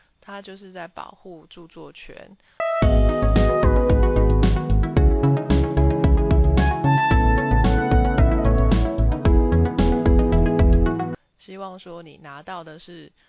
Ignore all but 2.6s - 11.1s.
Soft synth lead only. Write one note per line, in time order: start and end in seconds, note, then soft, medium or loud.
2.60 2.84 E5 loud
2.82 3.36 D#5 loud
3.36 3.64 D#5 loud
3.63 4.70 B4 medium
6.57 6.69 G#5 loud
6.84 7.61 A5 loud
7.64 8.19 F#5 loud
8.17 8.39 E5 medium
8.38 8.46 D#5 medium
8.44 8.98 C#5 medium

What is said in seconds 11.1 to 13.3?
希望说你拿到的是